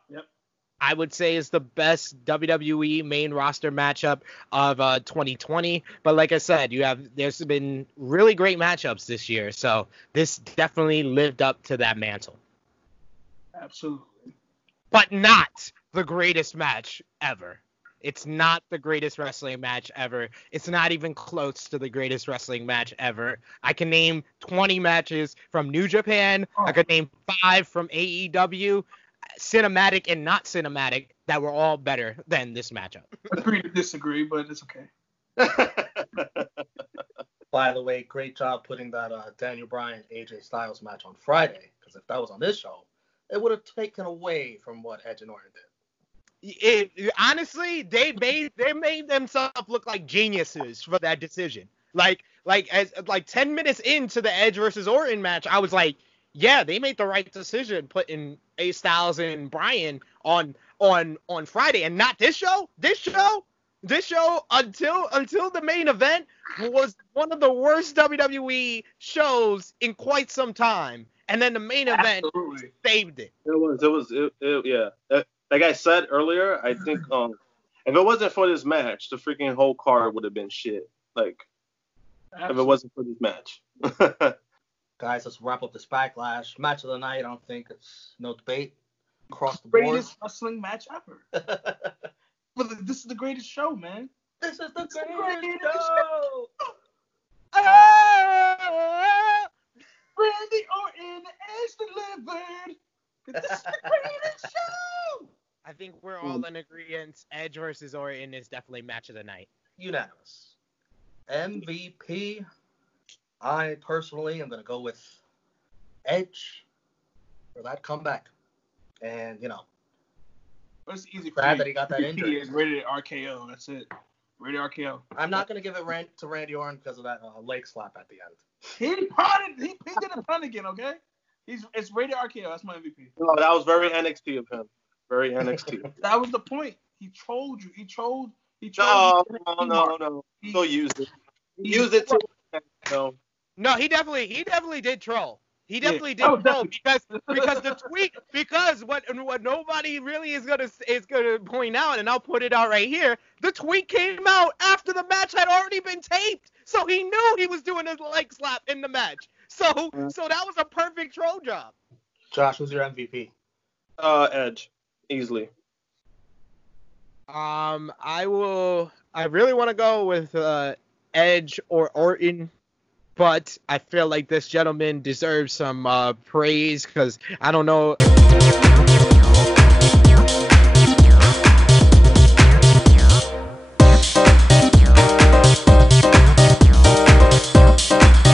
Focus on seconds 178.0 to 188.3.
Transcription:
Already playing: string section C4 F4 A#4 D#5
178.06 kick, closed hi-hat, tambourine
178.17 acid bass C2, kick, closed hi-hat, tambourine
178.29 acid bass C3, closed hi-hat
178.40 acid bass C3, open hi-hat, tambourine
178.53 closed hi-hat, tambourine
178.64 acid bass C3, kick, clap, closed hi-hat, tambourine
178.76 acid bass D#3, closed hi-hat
178.87 acid bass C3, open hi-hat, tambourine
178.99 acid bass C3, closed hi-hat, tambourine
179.11 acid bass C2, kick, closed hi-hat, tambourine
179.23 open hi-hat, tambourine
179.34 acid bass C3, open hi-hat, tambourine
179.47 closed hi-hat, tambourine
179.57 acid bass C3, kick, clap, closed hi-hat, tambourine
179.70 acid bass C2, closed hi-hat, tambourine
179.81 acid bass C3, open hi-hat, tambourine
179.94 kick
180.04 acid bass C3, kick, closed hi-hat, tambourine
180.17 acid bass C4, closed hi-hat
180.28 open hi-hat, tambourine
180.40 closed hi-hat, tambourine
180.51 acid bass C2, kick, clap, closed hi-hat, tambourine
180.64 closed hi-hat
180.75 acid bass C3, open hi-hat, tambourine
180.87 acid bass C4, closed hi-hat, tambourine
180.98 acid bass C2, kick, closed hi-hat, tambourine
181.10 closed hi-hat, tambourine
181.21 acid bass C3, clap, open hi-hat, tambourine
181.34 closed hi-hat, tambourine
181.45 kick, clap, closed hi-hat, tambourine
181.58 closed hi-hat, tambourine
181.69 acid bass C3, open hi-hat, tambourine
181.81 kick, closed hi-hat, tambourine
181.92 acid bass C2, kick, closed hi-hat, tambourine
182.04 acid bass C3, closed hi-hat, tambourine
182.16 acid bass C3, kick, open hi-hat, tambourine
182.28 closed hi-hat, tambourine
182.39 acid bass C3, kick, clap, closed hi-hat, tambourine
182.51 acid bass D#3, closed hi-hat
182.62 acid bass C3, open hi-hat, tambourine
182.75 acid bass C3, closed hi-hat, tambourine
182.86 acid bass C2, kick, closed hi-hat, tambourine
182.98 open hi-hat, tambourine
183.09 acid bass C3, open hi-hat, tambourine
183.22 closed hi-hat, tambourine
183.80 acid bass C3, grand piano G3 D#4 C5, kick, closed hi-hat, tambourine, crash
183.92 acid bass C4, tambourine
184.02 open hi-hat, tambourine
184.15 grand piano G3 D#4 C5, closed hi-hat, tambourine
184.26 acid bass C2, kick, clap, closed hi-hat, tambourine
184.39 closed hi-hat, tambourine
184.50 acid bass C3, grand piano G3 D#4 D#5, open hi-hat, tambourine
184.62 acid bass C4, closed hi-hat, tambourine
184.73 acid bass C2, kick, closed hi-hat, tambourine
184.86 closed hi-hat
184.96 acid bass C3, grand piano G3 D#4 A#4, clap, open hi-hat, tambourine
185.09 closed hi-hat, tambourine
185.20 kick, clap, closed hi-hat, tambourine
185.33 grand piano G3 D#4 C5, closed hi-hat, tambourine
185.44 acid bass C3, open hi-hat, tambourine
185.56 closed hi-hat, tambourine
185.67 acid bass C2, grand piano G3 D#4 C5, kick, closed hi-hat, tambourine
185.79 acid bass C3, tambourine
185.91 acid bass C3, open hi-hat, tambourine
186.02 grand piano G3 D#4 C5, closed hi-hat, tambourine
186.14 acid bass C3, kick, clap, closed hi-hat, tambourine
186.26 acid bass D#3, closed hi-hat, tambourine
186.38 acid bass C3, grand piano G3 D#4 D#5, open hi-hat, tambourine
186.50 acid bass C3, closed hi-hat, tambourine
186.61 acid bass C2, kick, closed hi-hat, tambourine
186.73 open hi-hat
186.84 acid bass C3, grand piano G3 D#4 A#4, open hi-hat, tambourine
186.97 closed hi-hat, tambourine
187.07 acid bass C3, kick, clap, closed hi-hat, tambourine
187.20 acid bass C2, grand piano G3 D#4 C5, closed hi-hat, tambourine
187.31 acid bass C3, open hi-hat, tambourine
187.44 closed hi-hat, tambourine
187.55 acid bass C3, grand piano G3 D#4 C5, kick, closed hi-hat, tambourine
187.67 acid bass C4, tambourine
187.78 open hi-hat, tambourine
187.90 grand piano G3 D#4 C5, closed hi-hat, tambourine
188.01 acid bass C2, kick, clap, closed hi-hat, tambourine
188.14 closed hi-hat, tambourine
188.25 acid bass C3, grand piano G3 D#4 D#5, open hi-hat, tambourine

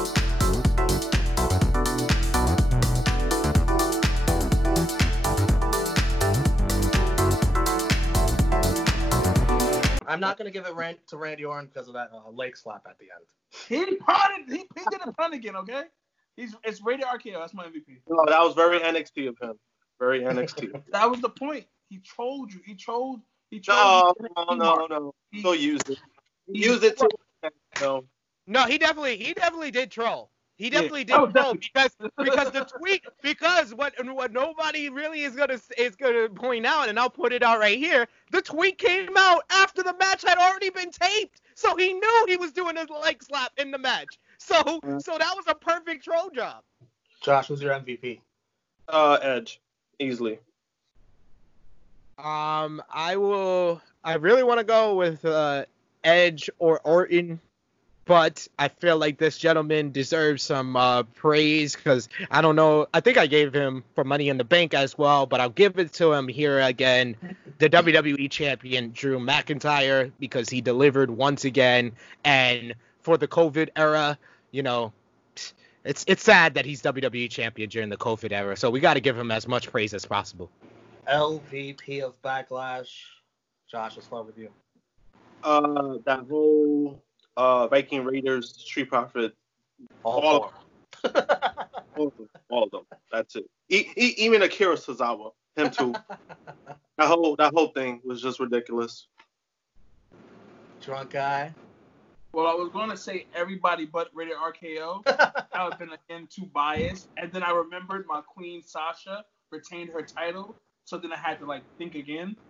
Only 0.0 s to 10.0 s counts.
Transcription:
Already playing: ambient pad E4 A4 D5 F#5
0.05 closed hi-hat, tambourine
0.16 kick, clap, closed hi-hat, tambourine
0.29 closed hi-hat
0.40 analog synth bass F#1, fm electric piano F#3 E4 F#4 A4 C5 E5, kick, open hi-hat, tambourine
0.53 analog synth bass C2, closed hi-hat, tambourine
0.65 kick, closed hi-hat, tambourine
0.78 fm electric piano F#3 E4 F#4 A4 C5 E5, closed hi-hat
0.89 analog synth bass F#1, open hi-hat, tambourine
1.02 closed hi-hat, tambourine
1.13 analog synth bass F#1, kick, clap, closed hi-hat
1.26 closed hi-hat
1.37 analog synth bass B1, fm electric piano E4 F#4 A4 C5 E5, open hi-hat, tambourine
1.50 analog synth bass F#2, closed hi-hat, tambourine
1.61 analog synth bass B1, kick, closed hi-hat, tambourine
1.74 fm electric piano B2 D4 F#4 A4 B4 D5, closed hi-hat
1.86 fm electric piano B2 D4 F#4 A4 B4 D5, open hi-hat, tambourine
1.98 closed hi-hat, tambourine
2.10 kick, clap, closed hi-hat
2.23 open hi-hat
2.34 analog synth bass B1, fm electric piano B2 D4 F#4 A4 B4 D5, open hi-hat, tambourine
2.47 analog synth bass F#2, closed hi-hat, tambourine
2.58 kick, closed hi-hat, tambourine
2.71 analog synth bass B1, closed hi-hat
2.82 kick, cross-stick, open hi-hat, tambourine
2.95 closed hi-hat, tambourine
3.06 fm electric piano B2 D4 F#4 A4 B4 D5, kick, clap, closed hi-hat, tambourine
3.20 closed hi-hat
3.31 fm electric piano E3 D4 F#4 A4 B4 D5, open hi-hat, tambourine
3.44 analog synth bass D2, closed hi-hat, tambourine
3.55 analog synth bass E2, kick, closed hi-hat, tambourine, shaker
3.68 fm electric piano E3 E4 F#4 G4 B4 D5, closed hi-hat
3.79 fm electric piano E3 E4 F#4 G4 B4 D5, open hi-hat, tambourine, shaker
3.92 closed hi-hat, tambourine, shaker
4.03 kick, clap, closed hi-hat, tambourine, shaker
4.16 closed hi-hat
4.28 analog synth bass E2, fm electric piano E3 E4 F#4 G4 B4 D5, kick, open hi-hat, tambourine, shaker
4.41 analog synth bass B1, closed hi-hat, tambourine, shaker
4.52 kick, closed hi-hat, tambourine, shaker
4.65 fm electric piano E3 E4 F#4 G4 B4 D5, closed hi-hat
4.76 analog synth bass E2, open hi-hat, tambourine, shaker
4.89 closed hi-hat, tambourine, shaker
5.00 analog synth bass E2, kick, clap, closed hi-hat, shaker
5.13 closed hi-hat
5.24 analog synth bass G1, fm electric piano G3 E4 G4 A4 B4 D5, open hi-hat, tambourine, shaker
5.37 analog synth bass G2, closed hi-hat, tambourine, shaker
5.48 analog synth bass G1, kick, closed hi-hat, tambourine, shaker
5.62 fm electric piano G3 E4 G4 A4 B4 D5, closed hi-hat
5.73 fm electric piano G3 E4 G4 A4 B4 D5, open hi-hat, tambourine, shaker
5.85 closed hi-hat, tambourine, shaker
5.97 kick, clap, closed hi-hat, shaker
6.10 closed hi-hat
6.21 analog synth bass G1, fm electric piano G3 E4 G4 A4 B4 D5, open hi-hat, tambourine, shaker
6.33 analog synth bass D2, closed hi-hat, tambourine, shaker
6.45 kick, closed hi-hat, tambourine, shaker
6.58 analog synth bass G1, closed hi-hat
6.70 cross-stick, open hi-hat, tambourine, shaker
6.82 closed hi-hat, tambourine, shaker
6.94 analog synth bass G1, fm electric piano F#3 E4 G4 A4 B4 D5, kick, clap, closed hi-hat, shaker
7.07 closed hi-hat
7.18 analog synth bass F#1, fm electric piano F#3 E4 F#4 A4 C5 E5, open hi-hat, tambourine, shaker
7.31 closed hi-hat, tambourine, shaker
7.42 analog synth bass F#1, kick, closed hi-hat, riser, shaker
7.55 fm electric piano F#3 E4 F#4 A4 C5 E5, closed hi-hat
7.66 fm electric piano F#3 E4 F#4 A4 C5 E5, open hi-hat, tambourine, shaker
7.79 closed hi-hat, tambourine, shaker
7.90 kick, clap, closed hi-hat, tambourine, shaker
8.03 closed hi-hat
8.15 analog synth bass F#1, fm electric piano F#3 E4 F#4 A4 C5 E5, kick, open hi-hat, tambourine, shaker
8.28 analog synth bass C2, closed hi-hat, tambourine, shaker
8.39 kick, closed hi-hat, tambourine, shaker
8.52 fm electric piano F#3 E4 F#4 A4 C5 E5, closed hi-hat
8.63 analog synth bass F#1, open hi-hat, tambourine, shaker
8.76 closed hi-hat, tambourine, shaker
8.87 analog synth bass F#1, kick, clap, closed hi-hat, tambourine, shaker
9.00 closed hi-hat
9.11 analog synth bass B1, fm electric piano E4 F#4 A4 C5 E5, open hi-hat, tambourine, shaker
9.23 analog synth bass F#2, closed hi-hat, tambourine, shaker
9.35 analog synth bass B1, kick, closed hi-hat, tambourine, shaker
9.49 fm electric piano B2 D4 F#4 A4 B4 D5, closed hi-hat
9.60 fm electric piano B2 D4 F#4 A4 B4 D5, open hi-hat, tambourine, shaker
9.73 closed hi-hat, tambourine, shaker
9.84 kick, clap, closed hi-hat, tambourine, shaker

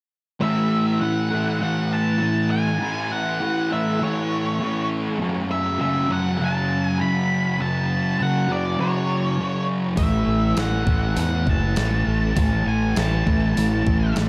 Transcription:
0.40 distorted electric guitar A2 E3 A3, lead electric guitar E5
1.00 distorted electric guitar A2 E3 A3, lead electric guitar F#5
1.30 distorted electric guitar E3 A3
1.59 distorted electric guitar A2 E3 A3
1.63 lead electric guitar F#5
1.93 lead electric guitar A5
2.18 distorted electric guitar A2 E3 A3
2.51 lead electric guitar G#5
2.79 distorted electric guitar A2 E3 A3
3.12 lead electric guitar F#5
3.40 distorted electric guitar A2 E3 A3
3.70 distorted electric guitar E3 A3, lead electric guitar E5
3.99 distorted electric guitar A2 E3 A3, lead electric guitar C#5
4.59 distorted electric guitar A2 E3 A3
5.18 distorted electric guitar F#2 C#3 F#3
5.51 lead electric guitar E5
5.79 distorted electric guitar F#2 C#3 F#3, lead electric guitar E5
6.08 distorted electric guitar C#3 F#3
6.12 lead electric guitar F#5
6.38 distorted electric guitar F#2 C#3 F#3
6.44 lead electric guitar A5
6.86 lead electric guitar G#5
6.98 distorted electric guitar F#2 C#3 F#3, lead electric guitar B5
7.59 distorted electric guitar F#2 C#3 F#3, lead electric guitar A5
8.19 distorted electric guitar F#2 C#3 F#3, lead electric guitar F#5
8.47 distorted electric guitar C#3 F#3
8.52 lead electric guitar D5
8.78 distorted electric guitar F#2 C#3 F#3, lead electric guitar C#5
9.38 distorted electric guitar F#2 C#3 F#3
9.96 fingered electric bass A1, distorted electric guitar A2 E3 A3, lead electric guitar E5, kick, open hi-hat
10.27 fingered electric bass A1
10.56 fingered electric bass A1, distorted electric guitar A2 E3 A3, lead electric guitar F#5, snare, open hi-hat
10.85 fingered electric bass A1, distorted electric guitar E3 A3, kick
11.15 fingered electric bass E2, distorted electric guitar A2 E3 A3, open hi-hat
11.20 lead electric guitar F#5
11.47 fingered electric bass F#1, lead electric guitar A5, kick
11.76 fingered electric bass A1, distorted electric guitar A2 E3 A3, snare, open hi-hat
12.07 fingered electric bass A1
12.35 fingered electric bass A1, distorted electric guitar A2 E3 A3, lead electric guitar A5, kick, open hi-hat
12.67 fingered electric bass A1, lead electric guitar G#5
12.96 fingered electric bass A1, distorted electric guitar A2 E3 A3, lead electric guitar A5, snare, open hi-hat
13.27 fingered electric bass A1, distorted electric guitar E3 A3, kick
13.55 fingered electric bass A1, distorted electric guitar A2 E3 A3, open hi-hat
13.87 fingered electric bass A1, kick
14.15 fingered electric bass A1, distorted electric guitar A2 E3, snare, open hi-hat
14.19 distorted electric guitar A3

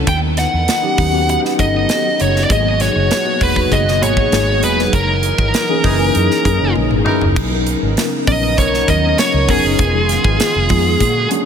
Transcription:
0.07 fingered electric bass D#2, analog synth pad D#3 B3 D#4, lead electric guitar G5, kick, closed hi-hat
0.37 lead electric guitar F#5, snare, closed hi-hat
0.54 fingered electric bass E2
0.68 snare, closed hi-hat
0.82 tine electric piano F#3 B3 C#4 D#4 G4
0.98 fingered electric bass D#2, kick, open hi-hat
1.12 tine electric piano B3 C#4 D#4 F#4 G4
1.29 lead electric guitar F#5, closed hi-hat
1.45 snare
1.57 fingered electric bass G1, tine electric piano F#3 B3 C#4 D#4 A4, lead electric guitar D#5, kick, closed hi-hat
1.89 snare, closed hi-hat
2.20 fingered electric bass F#1, lead electric guitar C#5, closed hi-hat
2.36 snare
2.44 lead electric guitar D5
2.49 fingered electric bass G#1, analog synth pad B2 F#3 G#3 F#4, tine electric piano F#3 A#3 B3 D#4 G#4, lead electric guitar D#5, kick, closed hi-hat
2.80 lead electric guitar C#5, snare, closed hi-hat
2.96 fingered electric bass F#1
3.11 snare, closed hi-hat
3.24 tine electric piano F#3 A#3 B3 D#4 F#4
3.41 fingered electric bass E1, lead electric guitar B4, kick, open hi-hat
3.56 kick
3.70 fingered electric bass F#1, tine electric piano F#3 A#3 B3 D#4 G#4, lead electric guitar D#5, kick, closed hi-hat
3.88 snare
4.01 fingered electric bass G#1, tine electric piano F#3 A#3 B3 D#4 G#4, lead electric guitar C#5, closed hi-hat
4.17 kick
4.32 fingered electric bass G#1, tine electric piano F#3 A#3 B3 D#4 G#4, snare, closed hi-hat
4.62 fingered electric bass E1, tine electric piano F#3 G#3 B3 D#4 G#4, lead electric guitar B4, closed hi-hat
4.79 snare
4.93 fingered electric bass F#1, analog synth pad E3 G#3 D#4, lead electric guitar A#4, kick, closed hi-hat
5.23 closed hi-hat
5.38 fingered electric bass G#1, kick
5.54 snare, closed hi-hat
5.69 tine electric piano E3 A#3 C#4 D#4 G#4
5.83 fingered electric bass F#1, horn section E3 D#4 G#4, kick, open hi-hat
5.98 tine electric piano E3 A#3 C#4 D#4 G#4
6.15 fingered electric bass F#2, closed hi-hat
6.31 snare
6.43 fingered electric bass F#2, tine electric piano E3 A#3 C#4 D#4 G#4, kick, closed hi-hat
6.61 fingered electric bass F#1
6.75 fingered electric bass A#1, high tom
6.91 fingered electric bass G#1, mid tom
7.05 horn section E3 D#4 A#4, mid tom
7.21 fingered electric bass F#1, floor tom
7.36 fingered electric bass B1, analog synth pad C#3 B3 D#4 A#4, kick, crash
7.50 tine electric piano F#3 B3 C#4 D#4 A#4
7.67 closed hi-hat
7.82 fingered electric bass G#1
7.97 snare, closed hi-hat
8.27 fingered electric bass A#1, tine electric piano F#3 B3 C#4 D#4 A#4, lead electric guitar D#5, kick, open hi-hat
8.58 fingered electric bass B1, lead electric guitar C#5, kick, closed hi-hat
8.74 snare
8.88 fingered electric bass D#2, tine electric piano F#3 B3 C#4 D#4 A#4, lead electric guitar D#5, kick, closed hi-hat
9.18 lead electric guitar C#5, snare, closed hi-hat
9.34 fingered electric bass C#2
9.48 fingered electric bass E1, tine electric piano F#3 B3 C#4 D#4 A#4, lead electric guitar G#4, kick, open hi-hat
9.64 fingered electric bass F#1
9.79 fingered electric bass F1, analog synth pad D#3 G#3 F4, kick, closed hi-hat
9.94 tine electric piano F3 G#3 B3 D#4 G#4
10.09 snare, closed hi-hat
10.24 fingered electric bass G#1, kick
10.40 snare, closed hi-hat
10.56 fingered electric bass F1
10.69 fingered electric bass F2, tine electric piano F3 G#3 B3 D#4 G#4, kick, open hi-hat
11.00 fingered electric bass A#2, analog synth pad D3 A#3 F#4, kick, closed hi-hat
11.30 tine electric piano F#3 A#3 C#4 D4 G#4, closed hi-hat

